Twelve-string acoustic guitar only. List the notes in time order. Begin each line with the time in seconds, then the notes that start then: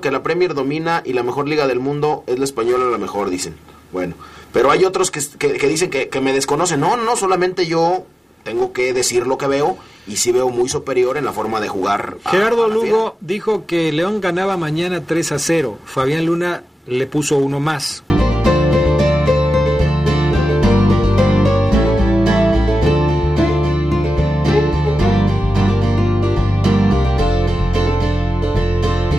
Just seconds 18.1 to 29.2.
18.17 F3 A#3 D4 G4
18.31 F3 A#3 D4 G4
18.44 D3 F3 C4 D4 A4
18.71 F3 C4 D4 A4
18.85 C4 D4 A4
18.98 D3 F3 C4 D4 A4
19.26 F3 C4 D4 A4
19.66 C4 D4 A4
19.79 F3 C4 D4 A4
20.06 D3 F3 C4 D4 A4
20.34 F3 C4 D4 A4
20.49 C4 D4 A4
20.63 G2 D3 F3 A#3 D4 G4
20.90 F3 A#3 D4 G4
21.03 F3 A#3 D4 G4
21.18 G2 D3 F3 A#3 D4 G4
21.45 F3 A#3 D4 G4
21.72 A2 E3 G3 C#4 E4 A4
21.85 G3 C#4 E4 A4
21.97 G3 C#4 E4 A4
22.26 A2 E3 G3 C#4 E4 A4
22.53 G3 C#4 E4 A4
22.67 G3 C#4 E4 A4
22.81 D3 F3 C4 D4 A4
23.08 F3 C4 D4 A4
23.36 D3 F3 C4 D4 A4
23.49 C4 D4 A4
23.63 F3 C4 D4 A4
24.04 C4 D4 A4
24.17 F3 C4 D4 A4
24.44 D3 F3 C4 D4 A4
24.72 F3 C4 D4 A4
24.86 C4 D4 A4
24.99 G2 D3 F3 A#3 D4 G4
25.27 F3 A#3 D4 G4
25.55 G2 D3 F3 A#3 D4 G4
25.68 F3 A#3 D4 G4
25.82 F3 A#3 D4 G4
26.22 F3 A#3 D4 G4
26.36 F3 A#3 D4 G4
26.64 G2 D3 F3 A#3 D4 G4
26.91 F3 A#3 D4 G4
27.05 F3 A#3 D4 G4
27.18 F3 C4 D4 A4
27.47 F3 C4 D4 A4
27.73 F3 C4 D4 A4
27.87 C4 D4 A4
28.00 F3 C4 D4 A4
28.42 C4 D4 A4
28.55 F3 C4 D4 A4
28.82 F3 C4 D4 A4
29.11 F3 C4 D4 A4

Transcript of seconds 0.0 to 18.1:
que la Premier domina y la mejor liga del mundo es la española la mejor, dicen. Bueno, pero hay otros que, que- que dicen que, que me desconocen. No, no, solamente yo tengo que decir lo que veo y sí veo muy superior en la forma de jugar. a- Gerardo a la fiera. Lugo dijo que León ganaba mañana 3 a 0. Fabián Luna le puso uno más,